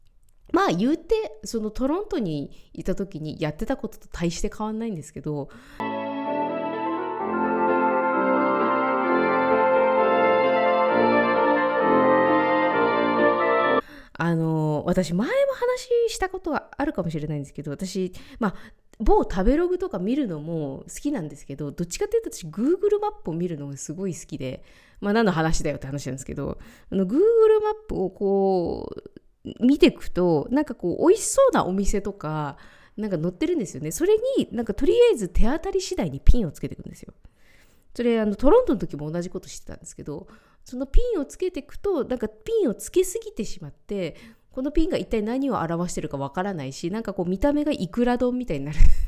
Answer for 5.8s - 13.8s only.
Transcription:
Already playing: viola section C#4, violin section E5, flute section A5
6.25 double bass section E1, tuba E1, cello section E2, viola section D4
6.49 viola section E4
6.72 violin section A4 E5, clarinet A4, glockenspiel A5
6.85 clarinet C5, glockenspiel C6
6.96 viola section F#4, clarinet A#4, glockenspiel A#5
7.09 clarinet A4, glockenspiel A5
7.19 tuba F1, double bass section F1, cello section F2, bassoon F3, french horn section A3 C4, clarinet G4, oboe C5, glockenspiel G5, flute section A5
7.32 clarinet F4, glockenspiel F6
7.44 clarinet A4, glockenspiel A5
7.56 clarinet G4, glockenspiel G5
7.67 viola section A3 C4, clarinet F4, violin section F4, glockenspiel F6
7.80 clarinet A4, glockenspiel A5
7.90 clarinet G4, glockenspiel G5
8.02 clarinet F4, glockenspiel F6
8.12 tuba C2, double bass section C2, cello section C2, bassoon G3, french horn section A#3, clarinet E4, violin section C5, flute section A#5, glockenspiel E6
8.37 clarinet D4, glockenspiel D6
8.59 viola section A#3 C4, clarinet E4, violin section G4, glockenspiel E6
8.70 clarinet F4, glockenspiel F6
8.81 clarinet G4, glockenspiel G5
8.93 clarinet G4, glockenspiel G5
9.04 tuba F1, double bass section F1, cello section F2, bassoon F3, french horn section A3, clarinet F4, violin section D5, flute section A5, glockenspiel F6
9.28 clarinet G4, glockenspiel G5
9.51 viola section A3 C4, violin section F4 C5, clarinet A4, glockenspiel A5
9.75 clarinet A#4, glockenspiel A#5
9.97 cello section C2, double bass section C2, tuba C2, clarinet A4, violin section F5, glockenspiel A5
10.43 viola section A3 C4, violin section F4, clarinet C5, glockenspiel C6
10.56 clarinet E5, glockenspiel E6
10.65 clarinet D5, glockenspiel D6
10.77 clarinet C5, glockenspiel C6
10.89 double bass section A#1, tuba A#1, cello section A#2, french horn section F3 D4, clarinet A#4, oboe D5, violin section D5, glockenspiel A#5
11.00 clarinet A4, glockenspiel A5
11.12 clarinet D5, glockenspiel D6
11.23 clarinet C5, glockenspiel C6
11.34 viola section A3 D4, violin section F4 A#4, clarinet A#4, glockenspiel A#5
11.46 clarinet D5, glockenspiel D6
11.57 clarinet C5, glockenspiel C6
11.69 clarinet A#4, glockenspiel A#5
11.80 tuba F1, double bass section F1, cello section F2, french horn section D#4, clarinet A4, violin section C5, oboe D#5, glockenspiel A5, flute section C6
12.03 clarinet G4, glockenspiel G5
12.26 viola section C4 D#4, violin section F4 F5, clarinet A4, glockenspiel A5
12.38 clarinet A#4, glockenspiel A#5
12.50 clarinet C5, glockenspiel C6
12.62 clarinet C5, glockenspiel C6
12.72 tuba A#1, double bass section A#1, cello section A#2, bassoon F3, french horn section D4, clarinet A#4, oboe D5, violin section D5, glockenspiel A#5, flute section D6
12.95 clarinet C5, glockenspiel C6
13.17 viola section A#3 D4, violin section F4 A#4, clarinet D5, glockenspiel D6
13.40 clarinet E5, glockenspiel E6
13.62 double bass section F1, tuba F1, cello section F2, clarinet D5, glockenspiel D6

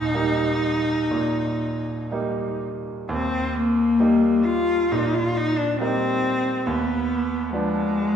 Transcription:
Already playing: grand piano D#1 D#2, cello D#4
0.14 grand piano G3 A#3 D#4
1.11 grand piano A#2
2.12 grand piano G3 A#3 D#4
3.09 grand piano D#2, cello C4
3.55 cello A#3
4.00 grand piano G3 A#3 D#4
4.44 cello F4
4.92 grand piano A#2, cello D#4
5.14 cello F4
5.37 cello D#4
5.58 cello D4
5.80 grand piano G3 A#3 D#4, cello C4
6.66 grand piano D#2, cello B3
7.50 grand piano F3 B3 D4, cello G#3

